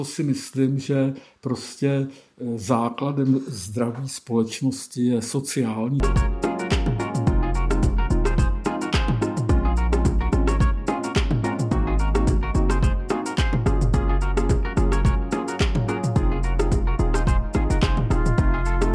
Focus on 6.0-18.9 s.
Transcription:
Already playing: 808-style bass F#1, ambient pad F#3 C#4 F4 G#4 A#4
6.03 clean electric guitar A#4 C#5, cross-stick, high bongo, shaker
6.16 clean electric guitar A#4 C#5, kick, low conga, shaker
6.43 synth keys G#3 A#3 C#4 F4, clean electric guitar F4 G#4, cross-stick, low bongo, shaker
6.59 clean electric guitar F#4 A#4, shaker
6.71 kick, cross-stick, clap, high bongo, shaker
6.86 mid tom, high bongo, low bongo
6.99 synth keys G#3 A#3 C#4 F4, clean electric guitar F#4 A#4, shaker
7.15 mid tom, shaker
7.27 808-style bass F1, ambient pad F3 G#3 D#4, synth keys G#3 C4 D#4 F4, kick, low conga, shaker
7.43 clean electric guitar F4 G#4
7.55 clean electric guitar F#4 A#4, shaker
7.70 synth keys G#3 C4 D#4 F4, cross-stick, shaker
7.83 kick, high bongo, low conga, shaker
7.98 clean electric guitar F#4 A#4
8.10 808-style bass D#1, synth keys G#3 C4 D#4 F4, shaker
8.25 clean electric guitar G#4 C5, cross-stick, high bongo, shaker
8.38 clean electric guitar G#4 C5, kick, low conga, shaker
8.65 synth keys G#3 C4 D#4 F4, clean electric guitar F4 G#4, cross-stick, low bongo, shaker
8.81 clean electric guitar F#4 A#4, shaker
8.94 clean electric guitar G#4 C5, kick, cross-stick, clap, high bongo, shaker
9.08 mid tom, high bongo, low bongo
9.21 synth keys G#3 C4 D#4 F4, cross-stick, shaker
9.37 mid tom, shaker
9.49 808-style bass A#1, synth keys G#3 C4 C#4 F4, ambient pad A#3 C#4, kick, low conga, shaker
9.65 clean electric guitar F4 G#4
9.77 clean electric guitar F#4 A#4, shaker
9.92 synth keys G#3 C4 C#4 F4, cross-stick, shaker
10.05 kick, high bongo, low conga, shaker
10.21 clean electric guitar F#4 A#4
10.32 808-style bass G#1, synth keys G#3 C4 C#4 F4, cross-stick, shaker
10.47 clean electric guitar A#4 C#5, cross-stick, high bongo, shaker
10.60 clean electric guitar A#4 C#5, kick, low conga, shaker
10.87 synth keys G#3 C4 C#4 F4, clean electric guitar F4 G#4, cross-stick, low bongo, shaker
11.04 clean electric guitar F#4 A#4, shaker
11.16 kick, cross-stick, clap, high bongo, shaker
11.31 mid tom, high bongo, low bongo
11.43 synth keys G#3 C4 C#4 F4, clean electric guitar F#4 A#4, shaker
11.59 mid tom, shaker
11.71 808-style bass G#1, synth keys A#3 C4 D#4 F#4, ambient pad C4 F#4, kick, low conga, shaker
11.87 clean electric guitar F4 G#4
11.99 clean electric guitar F#4 A#4, shaker
12.14 synth keys A#3 C4 D#4 F#4, cross-stick, shaker
12.27 kick, high bongo, low conga, shaker
12.43 clean electric guitar F#4 A#4
12.55 808-style bass F#1, synth keys A#3 C4 D#4 F#4, shaker
12.70 clean electric guitar G#4 C5, cross-stick, high bongo, shaker
12.83 clean electric guitar G#4 C5, kick, low conga, shaker
13.09 synth keys A#3 C4 D#4 F#4, clean electric guitar F4 G#4, cross-stick, low bongo, shaker
13.26 clean electric guitar F#4 A#4, shaker
13.38 clean electric guitar G#4 C5, kick, clap, high bongo, shaker
13.53 mid tom, high bongo, low bongo
13.66 808-style bass F#1, ambient pad F#3 C#4 F4 G#4 A#4, synth keys A#3 C#4 F4 G#4, cross-stick, shaker
13.81 mid tom, shaker
13.94 synth keys A#3 C#4 F4 G#4, kick, low conga, shaker
14.09 clean electric guitar F4 G#4
14.21 clean electric guitar F#4 A#4, shaker
14.37 synth keys A#3 C#4 F4 G#4, cross-stick, shaker
14.49 kick, high bongo, low conga, shaker
14.65 clean electric guitar F#4 A#4
14.77 808-style bass F#1, synth keys A#3 C#4 F4 G#4, cross-stick, shaker
14.92 clean electric guitar A#4 C#5, cross-stick, high bongo, shaker
15.05 clean electric guitar A#4 C#5, kick, low conga, shaker
15.31 synth keys A#3 C#4 F4 G#4, clean electric guitar F4 G#4, cross-stick, low bongo, shaker
15.48 clean electric guitar F#4 A#4, shaker
15.60 kick, cross-stick, clap, high bongo, shaker
15.75 mid tom, high bongo, low bongo
15.88 synth keys A#3 C#4 F4 G#4, clean electric guitar F#4 A#4, shaker
16.04 mid tom, shaker
16.16 808-style bass F1, ambient pad G#3 D#4, synth keys C4 D#4 F4 G#4, kick, low conga, shaker
16.32 clean electric guitar F4 G#4
16.43 clean electric guitar F#4 A#4, shaker
16.59 synth keys C4 D#4 F4 G#4, cross-stick, shaker
16.72 kick, high bongo, low conga, shaker
16.87 clean electric guitar F#4 A#4
16.99 808-style bass D#1, synth keys C4 D#4 F4 G#4, shaker
17.14 clean electric guitar G#4 C5, cross-stick, high bongo, shaker
17.27 clean electric guitar G#4 C5, kick, low conga, shaker
17.54 808-style bass G#1, synth keys C4 D#4 F4 G#4, clean electric guitar F4 G#4, cross-stick, low bongo, shaker
17.70 808-style bass F1, clean electric guitar F#4 A#4, shaker
17.83 808-style bass F1, clean electric guitar G#4 C5, kick, cross-stick, clap, high bongo, shaker
17.97 mid tom, high bongo, low bongo
18.10 808-style bass D#1, synth keys C4 D#4 F4 G#4, flute F4, cross-stick, shaker
18.26 mid tom, shaker
18.38 808-style bass F1, ambient pad F3 A3 D#4, synth keys A3 C4 D#4 F4, kick, shaker
18.54 clean electric guitar F4 G#4
18.66 clean electric guitar F4 A4, shaker
18.81 synth keys A3 C4 D#4 F4, flute A4, cross-stick, shaker

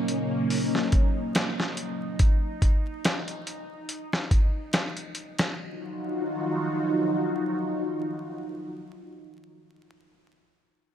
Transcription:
Already playing: string machine F#3 A#3 C#4, synth drone D#4
0.08 closed hi-hat
0.50 open hi-hat
0.75 snare
0.92 kick, closed hi-hat
1.35 snare, closed hi-hat
1.60 snare
1.77 closed hi-hat
2.19 kick, closed hi-hat
2.62 kick, closed hi-hat
3.05 snare, closed hi-hat
3.28 closed hi-hat
3.47 closed hi-hat
3.89 closed hi-hat
4.13 snare
4.31 kick, closed hi-hat
4.73 snare, closed hi-hat
4.97 closed hi-hat
5.15 closed hi-hat
5.38 snare, closed hi-hat
5.58 string machine D#4 F4 F#4

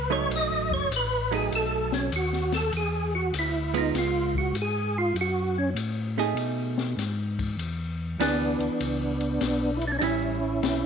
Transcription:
Already playing: tonewheel organ C#2 B4
0.10 hollow-body jazz guitar F#3 A3 D#4, tonewheel organ C#5
0.29 tonewheel organ B1, ride
0.36 tonewheel organ D#5
0.50 tonewheel organ A1
0.71 tonewheel organ F#1 C#5, kick
0.91 tonewheel organ A1, hi-hat pedal, ride
0.96 tonewheel organ B4
1.31 hollow-body jazz guitar F#3 A3 D#4, tonewheel organ G#4, ride
1.52 tonewheel organ B1 A4, ride
1.92 tonewheel organ C#4, snare
2.12 tonewheel organ D#2 F#4, hi-hat pedal, ride
2.33 snare
2.52 tonewheel organ A4, snare, ride
2.72 tonewheel organ E2, ride
2.77 tonewheel organ G#4
3.15 tonewheel organ F#4
3.33 tonewheel organ D2, hi-hat pedal, ride
3.39 tonewheel organ E4
3.74 hollow-body jazz guitar G#3 B3 F4, tonewheel organ D#4, ride
3.93 tonewheel organ C#2, snare, ride
3.98 tonewheel organ F4
4.35 tonewheel organ F#4, kick
4.53 tonewheel organ G#2, hi-hat pedal, ride
4.62 tonewheel organ G#4
4.98 tonewheel organ F4
5.14 tonewheel organ F#2, ride
5.21 tonewheel organ F#4
5.58 tonewheel organ C#4
5.75 tonewheel organ A2, hi-hat pedal, ride
6.18 hollow-body jazz guitar A3 D#4 G#4, snare
6.35 tonewheel organ B2, ride
6.78 snare
6.97 tonewheel organ G#2, snare, hi-hat pedal, ride
7.39 kick, ride
7.57 tonewheel organ E2, ride
8.19 tonewheel organ D2 B3 D4, hollow-body jazz guitar E3 B3 D4 G#4, snare, hi-hat pedal, ride
8.59 tonewheel organ D2, ride
8.80 tonewheel organ C#2, ride
9.21 ride
9.41 tonewheel organ B1, snare, hi-hat pedal, ride
9.77 tonewheel organ E4
9.81 ride
9.88 tonewheel organ D4
9.92 tonewheel organ C#4
9.99 tonewheel organ A1 D4 D#4, hollow-body jazz guitar G3 C#4, ride
10.03 tonewheel organ C#4 E4, hollow-body jazz guitar E4
10.62 tonewheel organ B1, snare, hi-hat pedal, ride

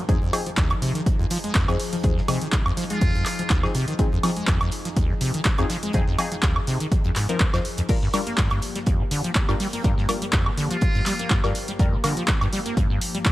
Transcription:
Already playing: ambient pad F3
0.09 acid bass F2, synth stab F3 C4 D#4 G#4, ambient pad D#4 G#4, kick, closed hi-hat
0.22 acid bass F2
0.33 synth stab F3 C4 D#4 G#4, closed hi-hat, open hi-hat, high woodblock
0.46 acid bass F3, closed hi-hat
0.57 acid bass D#2, kick, snare, clap, closed hi-hat
0.70 acid bass G#2, closed hi-hat, high woodblock
0.82 acid bass C3, closed hi-hat, open hi-hat
0.95 acid bass D#3, snare, closed hi-hat
1.06 kick, closed hi-hat
1.19 acid bass F2
1.30 acid bass F3, closed hi-hat, open hi-hat
1.44 acid bass G#3, closed hi-hat
1.55 acid bass F2, kick, snare, clap, closed hi-hat
1.68 acid bass F2, synth stab F3 C4 D#4 G#4, closed hi-hat, high woodblock
1.80 open hi-hat
1.93 acid bass F3, closed hi-hat
2.04 acid bass D#2, synth stab F3 C4 D#4 G#4, kick, closed hi-hat
2.17 acid bass G#2, snare
2.28 acid bass C3, synth stab F3 C4 D#4 G#4, closed hi-hat, open hi-hat, high woodblock
2.41 acid bass D#3, closed hi-hat
2.52 kick, snare, clap, closed hi-hat
2.66 acid bass F2, high woodblock
2.77 acid bass F3, closed hi-hat, open hi-hat
2.90 acid bass G#3, muted trumpet F4, closed hi-hat
3.01 acid bass F2, kick, closed hi-hat
3.15 acid bass F2, closed hi-hat
3.26 snare, clap, closed hi-hat, open hi-hat
3.39 acid bass F3, closed hi-hat
3.50 acid bass D#2, kick, snare, clap, closed hi-hat
3.63 acid bass G#2, synth stab F3 C4 D#4 G#4, snare, high woodblock
3.75 acid bass C3, closed hi-hat, open hi-hat
3.88 acid bass D#3, closed hi-hat
3.99 synth stab F3 C4 D#4 G#4, kick, closed hi-hat
4.12 acid bass F2
4.23 synth stab F3 C4 D#4 G#4, acid bass F3, closed hi-hat, open hi-hat, high woodblock
4.36 acid bass G#3, closed hi-hat
4.47 acid bass F2, kick, snare, clap, closed hi-hat
4.61 acid bass F2, closed hi-hat, high woodblock
4.71 closed hi-hat, open hi-hat
4.85 acid bass F3, snare, closed hi-hat
4.96 acid bass D#2, kick, closed hi-hat
5.10 acid bass G#2
5.21 acid bass C3, closed hi-hat, open hi-hat
5.34 acid bass D#3, closed hi-hat
5.45 kick, snare, clap, closed hi-hat
5.58 acid bass F2, synth stab F3 C4 D#4 G#4, closed hi-hat, high woodblock
5.70 acid bass F3, snare, closed hi-hat, open hi-hat
5.83 acid bass G#3, closed hi-hat
5.93 acid bass F2, synth stab F3 C4 D#4 G#4, kick, closed hi-hat
6.07 acid bass F2, snare
6.18 synth stab F3 C4 D#4 G#4, closed hi-hat, open hi-hat, high woodblock
6.32 acid bass F3, closed hi-hat
6.43 acid bass D#2, kick, snare, clap, closed hi-hat
6.56 acid bass G#2, high woodblock
6.67 acid bass C3, closed hi-hat, open hi-hat
6.80 acid bass D#3, closed hi-hat
6.92 kick, closed hi-hat
7.04 acid bass F2, closed hi-hat
7.16 acid bass G#2, snare, clap, closed hi-hat, open hi-hat
7.29 acid bass F3, synth stab F3 C4 D#4 A#4, closed hi-hat
7.40 acid bass F2, kick, clap, closed hi-hat
7.54 acid bass F2, synth stab F3 C4 D#4 C5, snare, closed hi-hat, high woodblock
7.65 open hi-hat
7.77 acid bass F2, closed hi-hat
7.89 ambient pad F3 A#3 G4, synth stab G3 D4 F4 A#4, kick, closed hi-hat, crash
8.02 acid bass G2
8.13 synth stab G3 D4 F4 A#4, acid bass G3, closed hi-hat, open hi-hat, high woodblock
8.27 acid bass A#3, closed hi-hat
8.37 acid bass G2, kick, snare, clap, closed hi-hat
8.50 acid bass G2, closed hi-hat, high woodblock
8.62 closed hi-hat, open hi-hat
8.76 acid bass G3, snare, closed hi-hat
8.86 acid bass F2, kick, closed hi-hat
9.00 acid bass A#2
9.11 acid bass D3, closed hi-hat, open hi-hat
9.24 acid bass F3, closed hi-hat
9.35 kick, snare, clap, closed hi-hat
9.49 acid bass G2, synth stab G3 D4 F4 A#4, closed hi-hat, high woodblock
9.60 acid bass G3, open hi-hat
9.73 acid bass A#3, closed hi-hat
9.84 acid bass G2, synth stab G3 D4 F4 A#4, kick, closed hi-hat
9.98 acid bass G2, snare
10.09 synth stab G3 D4 F4 A#4, closed hi-hat, open hi-hat, high woodblock
10.22 acid bass G3, closed hi-hat
10.33 acid bass F2, kick, snare, clap, closed hi-hat
10.46 acid bass A#2, high woodblock
10.57 acid bass D3, closed hi-hat, open hi-hat
10.71 acid bass F3, muted trumpet F4, closed hi-hat
10.81 kick, closed hi-hat
10.95 acid bass G2, closed hi-hat
11.06 acid bass G3, snare, clap, closed hi-hat, open hi-hat
11.19 acid bass A#3, closed hi-hat
11.30 acid bass G2, kick, snare, clap, closed hi-hat
11.44 acid bass G2, synth stab G3 D4 F4 A#4, snare, high woodblock
11.55 closed hi-hat, open hi-hat
11.68 acid bass G3, closed hi-hat
11.79 acid bass F2, synth stab G3 D4 F4 A#4, kick, closed hi-hat
11.93 acid bass A#2
12.04 acid bass D3, synth stab G3 D4 F4 A#4, closed hi-hat, open hi-hat, high woodblock
12.17 acid bass F3, closed hi-hat
12.28 kick, snare, clap, closed hi-hat
12.41 acid bass G2, closed hi-hat, high woodblock
12.53 acid bass G3, closed hi-hat, open hi-hat
12.66 acid bass A#3, snare, closed hi-hat
12.77 acid bass G2, kick, closed hi-hat
12.90 acid bass G2
13.01 closed hi-hat, open hi-hat
13.15 acid bass G3, closed hi-hat
13.25 acid bass F2, kick, snare, clap, closed hi-hat

